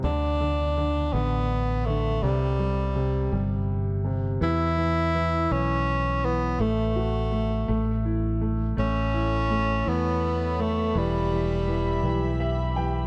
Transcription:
<<
  \new Staff \with { instrumentName = "String section" } { \time 6/8 \key e \dorian \tempo 4. = 55 << { r2. | r2. | r2. | r2. |
b''2.~ | b''2. | } \\ { r2. | r2. | r2. | r2. |
<a' cis''>2. | <g' e''>2. | } >> }
  \new Staff \with { instrumentName = "Tenor saxophone" } { \time 6/8 \key e \dorian d'4. b4 a8 | g2 r4 | e'4. cis'4 b8 | a2 r4 |
cis'4. b4 a8 | g2 r4 | }
  \new Staff \with { instrumentName = "Upright piano" } { \time 6/8 \key e \dorian r2. | r2. | r2. | r2. |
r2. | r2 e''8 g''8 | }
  \new Staff \with { instrumentName = "Upright piano" } { \clef bass \time 6/8 \key e \dorian d8 d8 d8 d4 d8 | c8 g8 c8 g4 c8 | e8 e8 e8 e4 e8 | a8 fis'8 a8 a8 e'8 a8 |
a8 e'8 a8 e'4 a8 | e8 e8 e8 e4 e8 | }
  \new Staff \with { instrumentName = "Fretless electric bass" } { \clef bass \time 6/8 \key e \dorian d,4. a,,4. | c,4. g,,4. | e,4. b,,4. | a,,4. a,,4. |
a,,4. e,4. | e,,4. b,,4. | }
>>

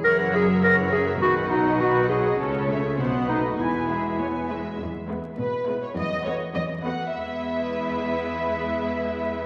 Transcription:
<<
  \new Staff \with { instrumentName = "Violin section" } { \time 2/4 \key e \major \tempo 4 = 102 fis''8 e''8 fis''8 e''8 | fis''8 dis''8 fis''8 dis''8 | cis''8 e''8 fis''8 dis''8 | gis''8 e''8 gis''8 e''8 |
r4 b'8. cis''16 | dis''8 cis''8 dis''8 fis''8 | e''2~ | e''2 | }
  \new Staff \with { instrumentName = "Violin section" } { \time 2/4 \key e \major cis''8 ais'8 cis''8 ais'8 | b'8 fis'8 b'8 fis'8 | a'8 cis''8 c''8 b'8 | b'8 gis'8 cis''8 b'8 |
r8 <e' b'>8 r8 <e' b'>8 | r8 <fis' b'>8 r8 <fis' b'>8 | <e' b'>2~ | <e' b'>2 | }
  \new Staff \with { instrumentName = "Clarinet" } { \time 2/4 \key e \major ais'8 gis'8 ais'8 gis'8 | fis'8 dis'8 fis'8 gis'8 | r4 b8 dis'8 | e'4. r8 |
r2 | r2 | r2 | r2 | }
  \new Staff \with { instrumentName = "Viola section" } { \clef bass \time 2/4 \key e \major e8 fis8 e8 fis8 | dis8 fis8 dis8 fis8 | cis'8 a8 b8 a8 | b8 gis8 b8 gis8 |
r8 <gis b>8 r8 <gis b>8 | r8 <a b>8 r8 <a b>8 | <gis b>2~ | <gis b>2 | }
  \new Staff \with { instrumentName = "Cello section" } { \clef bass \time 2/4 \key e \major fis,2 | b,2 | cis4 b,4 | e,4. r8 |
e,4 b,4 | e,4 e,4 | e,2~ | e,2 | }
  \new Staff \with { instrumentName = "Double bass section" } { \clef bass \time 2/4 \key e \major fis,,2 | b,,2 | cis,4 b,,4 | e,,4. r8 |
r2 | r2 | r2 | r2 | }
>>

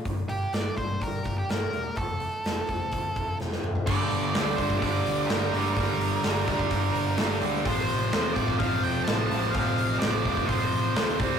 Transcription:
<<
  \new Staff \with { instrumentName = "Lead electric guitar" } { \time 4/4 \key g \minor \tempo 4 = 127 r8 g'8 d''8 c''8 bes'8. g'16 bes'4 | a'2. r4 | d''4. c''8 d''4 bes'4 | bes'2.~ bes'8 r8 |
c''4. d''8 f''8 g''8 a''8 a''8 | f''4 d''4 c''4. r8 | }
  \new Staff \with { instrumentName = "Steel-string acoustic guitar" } { \time 4/4 \key g \minor g,8 bes8 g8 d'8 g'8 bes8 d'8 g'8 | f,8 a8 f8 c'8 f'8 a8 c'8 f'8 | r1 | r1 |
r1 | r1 | }
  \new Staff \with { instrumentName = "Overdriven electric guitar" } { \clef bass \time 4/4 \key g \minor r1 | r1 | <g, d g>4 <g, d g>8 <g, d g>8 <g, d g>4 <g, d g>8 <g, d g>8 | <g, d g>4 <g, d g>8 <g, d g>8 <g, d g>4 <g, d g>8 <g, d g>8 |
<f, c f>4 <f, c f>8 <f, c f>8 <f, c f>4 <f, c f>8 <f, c f>8 | <f, c f>4 <f, c f>8 <f, c f>8 <f, c f>4 <f, c f>8 <c g c'>8 | }
  \new Staff \with { instrumentName = "Overdriven electric guitar" } { \clef bass \time 4/4 \key g \minor r1 | r1 | <g, d g>4 <g, d g>8 <g, d g>8 <g, d g>4 <g, d g>8 <g, d g>8 | <g, d g>4 <g, d g>8 <g, d g>8 <g, d g>4 <g, d g>8 <g, d g>8 |
<f, c f>4 <f, c f>8 <f, c f>8 <f, c f>4 <f, c f>8 <f, c f>8 | <f, c f>4 <f, c f>8 <f, c f>8 <f, c f>4 <f, c f>8 <c g c'>8 | }
  \new Staff \with { instrumentName = "Picked electric bass" } { \clef bass \time 4/4 \key g \minor g,,8 g,,8 g,,8 g,,8 g,,8 g,,8 g,,8 e,,8 | f,,4 f,,8 f,,8 d,8 f,,8 f,,8 f,,8 | g,,8 g,,8 d,8 g,,8 g,,8 d,8 g,,8 g,,8 | g,,4 g,,8 d,8 g,,8 g,,8 g,,8 d,8 |
a,,8 a,,8 e,8 a,,8 a,,8 e,,8 a,,8 a,,8 | a,,4 a,,8 e,,8 a,,8 a,,8 d,8 c,8 | }
  \new DrumStaff \with { instrumentName = "Drums" } \drummode { \time 4/4 <hho bd>8 hho8 <hho sn>8 <hho bd>8 <hho bd>8 <hho bd>8 <hho sn>8 hho8 | <hho bd>8 hho8 <hho sn>8 <hho bd>8 <hho bd>8 <hho bd>8 sn16 sn16 toml16 tomfh16 | <cymc bd>8 hho8 <hho sn>8 <hho bd>16 bd16 <hho bd>8 hho8 <hho sn>8 hho8 | <hho bd>8 hho8 <hho sn>8 <hho bd>16 bd16 <hho bd>8 hho8 <hho sn>8 hho8 |
<hho bd>8 hho8 <hho sn>8 <hho bd>16 <bd sn>16 <hho bd>8 hho8 <hho sn>8 hho8 | <hho bd>8 hho8 <hho sn>8 <hho bd>16 bd16 <hho bd>8 hho8 <hho sn>8 <hho bd>8 | }
>>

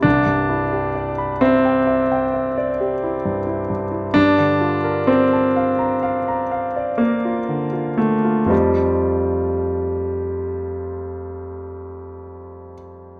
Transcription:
\new Staff \with { instrumentName = "Grand piano" } { \time 9/8 \key c \lydian \tempo 4. = 42 << { c,16 g,16 e'16 g'16 d''16 b''16 e''16 g''16 e''16 g''16 e''16 d''16 g'16 e'16 g,16 e'16 g,16 e'16 | \key f \mixolydian g,16 d16 f'16 bes'16 d''16 a''16 f''16 bes''16 f''16 bes''16 f''16 d''16 bes'16 f'16 d16 f'16 d16 f'16 | <f, f' c'' ees'' a''>1~ <f, f' c'' ees'' a''>8 | } \\ { d'4. c'2~ c'8 r8 | d'4 c'2 bes4 a8 | g1 r8 | } >> }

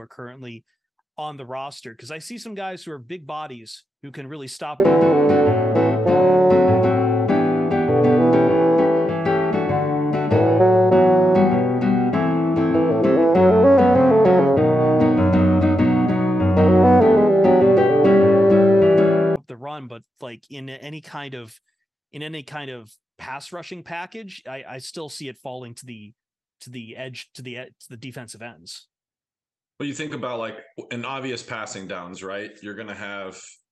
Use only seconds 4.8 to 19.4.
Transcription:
<<
  \new Staff \with { instrumentName = "Nylon-string guitar" } { \time 4/4 \key d \mixolydian \tempo 4 = 99 << { <a c' fis'>16 <a c' fis'>8 <a c' fis'>8. <a c' fis'>16 r16 <a c' fis'>8 r16 <a c' fis'>8 <a c' fis'>8. | \key e \minor <b d' g'>8. <b d' g'>8 <b d' g'>8 <a cis' g'>8. <a cis' g'>8 r16 <a cis' g'>8 <a d' fis'>16~ | <a d' fis'>8. <a d' fis'>16 <a d' fis'>8. r16 <b fis'>8. <g b fis'>8. <g b fis'>8 | <a c' e'>8. <a c' e'>8. <a c' e'>16 r16 <fis a cis'>8 r16 <fis a cis'>8. <fis a cis'>16 r16 |
<fis b dis'>8. <fis b dis'>8 <fis b dis'>8 <fis b dis'>16 <fis b dis'>8 <fis b dis'>8. <fis b dis'>8. | <b d' g'>8 r16 <b d' g'>8 <b d' g'>8 <g cis' e'>8. <g cis' e'>8. <g cis' e'>8. | } \\ { d4 a,4 d4 a,4 | e4 b,4 e4 e4 | d4 a,4 e4 b,4 | e4 e4 fis,4 cis4 |
b,4 fis,4 b,4 fis,4 | e4 b,4 a,4 e4 | } >> }
  \new Staff \with { instrumentName = "Bassoon" } { \clef bass \time 4/4 \key d \mixolydian e8 d8 r8 e8 fis4. r8 | \key e \minor r4 d8 e8 e4 r4 | r4 e8 fis8 fis4 r4 | r4 e16 a,16 c16 e16 fis16 a16 cis'16 b16 c'16 a16 fis16 cis16 |
dis4 r2 r16 dis16 fis16 b16 | a16 gis16 g16 fis16 g16 b,16 d16 g2~ g16 | }
>>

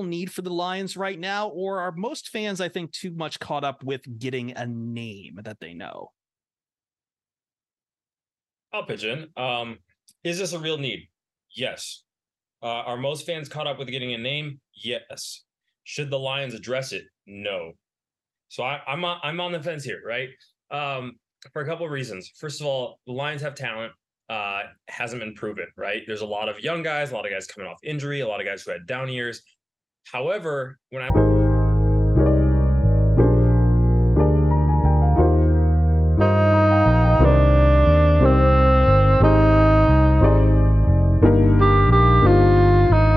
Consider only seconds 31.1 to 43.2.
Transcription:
<<
  \new Staff \with { instrumentName = "Upright piano" } { \time 6/8 \key ees \major \tempo 4. = 60 << { g''16 r2 r8. | r2 bes''16 aes''16 g''16 f''16~ | f''16 r4. r16 <ees'' bes''>16 <f'' g''>16 f''16 g''16~ | g''16 r2 r8. |
r2. | r2. | } \\ { <ees' g' aes' bes' c''>4~ <ees' g' aes' bes' c''>16 r16 <ees' g' aes' bes' des'' d''>4~ <ees' g' aes' bes' des'' d''>16 r16 | <des' d' g' aes' bes' c''>4~ <des' d' g' aes' bes' c''>16 r16 <d' g' aes' bes' d''>4~ <d' g' aes' bes' d''>16 r16 | <ees' f' ges' g' bes' c''>4~ <ees' f' ges' g' bes' c''>16 r16 <ees' f' g' bes' c''>4~ <ees' f' g' bes' c''>16 r16 | <ees c' g' bes' ces'' c''>4~ <ees c' g' bes' ces'' c''>16 r16 <c' ees' g' bes' c''>4~ <c' ees' g' bes' c''>16 r16 |
<c' ees' g' aes' c''>4~ <c' ees' g' aes' c''>16 r16 <c' ees' g' aes' d''>4~ <c' ees' g' aes' d''>16 r16 | <bes d' ees' g' bes'>4~ <bes d' ees' g' bes'>16 r16 <bes d' ees' f' g' c''>4~ <bes d' ees' f' g' c''>16 r16 | } >> }
  \new Staff \with { instrumentName = "Upright piano" } { \clef bass \time 6/8 \key ees \major aes,4. r4. | bes,4. r4. | ees4. r4. | c4. r4. |
aes,4. r4. | g,4. r4. | }
  \new Staff \with { instrumentName = "Tenor saxophone" } { \time 6/8 \key ees \major r2. | r2. | r4. ees'4. | d'4. c'4. |
ees'2 r4 | r8 g'8 g'8 f'4 ees'8 | }
  \new Staff \with { instrumentName = "Fingered electric bass" } { \clef bass \time 6/8 \key ees \major aes,,4. c,4 aes,,8 | bes,,4. d,4 d,8 | ees,4. g,4 bes,,8 | c,4 ees,8 c,4 g,,8 |
aes,,4 c,8 aes,,4 f,,8 | g,,4 bes,,8 g,,4 aes,,8 | }
>>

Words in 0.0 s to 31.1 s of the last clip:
need for the Lions right now, or are most fans, I think, too much caught up with getting a name that they know? I'll pitch in. Um, is this a real need? Yes. Uh, are most fans caught up with getting a name? Yes. Should the Lions address it? No. So I, am on, I'm on the fence here, right? Um, for a couple of reasons. First of all, the Lions have talent. Uh, hasn't been proven, right? There's a lot of young guys, a lot of guys coming off injury, a lot of guys who had down years. However, when I